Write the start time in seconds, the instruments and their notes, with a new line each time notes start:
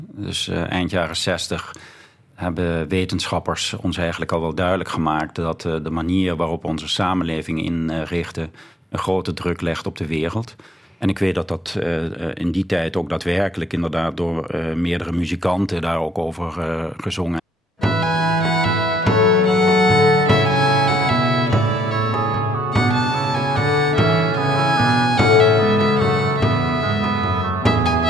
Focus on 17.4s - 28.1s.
17.79 cello E3, harp E3 G#3 E4 B4, cor anglais B4, violin E5
17.83 frame drum
18.02 violin G#5
18.43 violin F#5, frame drum
18.61 harp G#3 E4 B4, violin E5
18.65 cor anglais B4, frame drum
19.02 cello F#3, harp F#3 A3 A4, violin C#5
19.06 cor anglais A4, frame drum
19.44 harp A3 A4, cor anglais A4, violin F#5
19.68 frame drum
19.88 harp D3, cello D3, frame drum
20.26 cello C#3, harp C#3 E4 G#4, cor anglais E4, violin E5, frame drum
20.48 violin G#5
20.88 violin F#5, frame drum
21.08 cello B2, harp B2 E4 G#4, cor anglais E4, violin E5, frame drum
21.48 cello A2, harp A2 C#3 A3 E4, cor anglais E4, violin D5
21.53 frame drum
21.89 harp C#4 E4 C#5, cor anglais E4, violin C#5
22.13 cor anglais G#4, frame drum
22.34 frame drum
22.55 cor anglais F#4
22.70 cello B2, harp B3 F#4 D5, violin F#5
22.74 harp B2, cor anglais D4, frame drum
22.93 violin A5
23.14 cello C#3, cor anglais E4
23.34 violin G#5, frame drum
23.52 cello D3, harp D3 B3 D4 D5, cor anglais D4
23.56 violin F#5, frame drum
23.92 harp E3 B3 E4 B4
23.96 cello E3, cor anglais C#4, violin E5, frame drum
24.33 cello C#3, harp B3 E4 B4, violin G#5
24.37 cor anglais B3
24.56 cor anglais E4, frame drum
24.77 cello B2, harp B2, cor anglais D4, frame drum
25.15 cello A2, harp C#3 C#4 E4 A4, cor anglais C#4, violin F#5
25.19 frame drum
25.40 violin E5
25.58 cello G#2, harp G#2, cor anglais B3
25.79 violin E5, frame drum
25.99 cello F#2, harp F#2, cor anglais A3, violin F#5, frame drum
26.21 cor anglais A3
26.37 harp E2 B3 E4 G#4, cello E2, violin E5
26.42 cor anglais B3, frame drum
26.82 harp G#2, cello G#2, cor anglais G#3
27.02 cor anglais B3, frame drum
27.23 cello F#2, harp F#2, frame drum
27.43 cor anglais A3
27.61 cello E2, harp E2 B3 E4 G#4, cor anglais G#4
27.65 violin E5, frame drum
27.86 violin G#5
28.04 violin E5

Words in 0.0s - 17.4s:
Dus uh, eind jaren 60 hebben wetenschappers ons eigenlijk al wel duidelijk gemaakt dat de manier waarop onze samenleving inrichten een grote druk legt op de wereld. En ik weet dat dat uh, in die tijd ook daadwerkelijk inderdaad door uh, meerdere muzikanten daar ook over uh, gezongen